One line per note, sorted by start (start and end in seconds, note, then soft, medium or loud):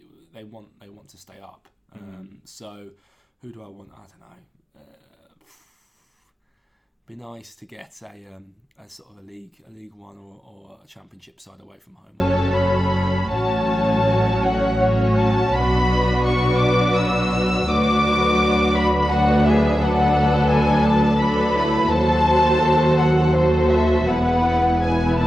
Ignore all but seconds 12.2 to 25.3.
12.20 13.27 F#1 soft
12.20 13.27 F#2 soft
12.20 13.27 F#3 soft
12.20 13.27 C#4 soft
12.20 13.27 A4 soft
12.20 13.28 C#5 soft
12.20 12.55 A5 medium
12.55 13.32 B5 soft
13.30 15.53 A1 soft
13.30 15.53 A2 soft
13.30 14.76 F#3 soft
13.30 14.76 C#4 soft
13.30 14.77 F#4 soft
13.30 14.77 C#5 soft
13.30 14.41 A5 medium
14.44 14.80 F#5 medium
14.79 15.52 F#3 soft
14.79 15.52 C#4 soft
14.79 15.52 F#4 soft
14.79 15.52 C#5 soft
14.79 15.17 C#5 medium
15.17 15.54 A5 medium
15.53 17.65 B1 soft
15.53 17.65 B2 soft
15.53 17.65 F#3 soft
15.53 17.69 D4 soft
15.53 17.66 F#4 soft
15.53 17.69 B4 soft
15.53 16.24 B5 medium
16.25 16.59 C#6 medium
16.58 16.95 D6 medium
16.96 17.69 E6 medium
17.69 21.91 D2 soft
17.69 21.91 D2 medium
17.69 19.08 F#3 soft
17.69 19.08 D4 soft
17.69 19.09 F#4 medium
17.69 19.08 B4 medium
17.69 18.76 D6 medium
18.76 19.11 B5 medium
19.10 19.81 F#3 medium
19.10 19.80 D4 medium
19.10 19.46 F#4 medium
19.10 19.80 B4 medium
19.10 19.46 F#5 medium
19.45 19.82 G#4 soft
19.45 19.81 E5 medium
19.81 21.17 F#3 soft
19.81 21.17 D4 soft
19.81 21.20 A4 medium
19.81 21.18 B4 medium
19.81 20.50 F#5 medium
20.50 20.84 G#5 medium
20.85 21.20 A5 medium
21.19 21.89 F#3 medium
21.19 21.55 D4 medium
21.19 21.90 A4 soft
21.19 21.90 B4 soft
21.19 21.90 B5 medium
21.55 21.90 E4 soft
21.90 24.04 D#2 soft
21.90 24.05 D#2 medium
21.90 23.33 F#3 soft
21.90 23.34 F#4 soft
21.90 23.34 A4 medium
21.90 23.36 C5 medium
21.90 23.00 A5 medium
22.98 23.35 F#5 medium
23.34 24.07 F#3 medium
23.34 24.07 F#4 medium
23.34 24.07 A4 soft
23.34 23.71 C5 medium
23.34 24.07 C5 soft
23.70 24.07 E5 medium
24.07 25.26 E1 medium
24.07 25.26 E2 soft
24.07 24.80 B3 soft
24.07 24.81 E4 soft
24.07 24.81 B4 soft
24.07 24.82 F#5 medium
24.80 25.26 B3 soft
24.80 25.26 E4 soft
24.80 25.26 B4 soft
24.80 25.18 G#5 medium
25.18 25.26 A5 soft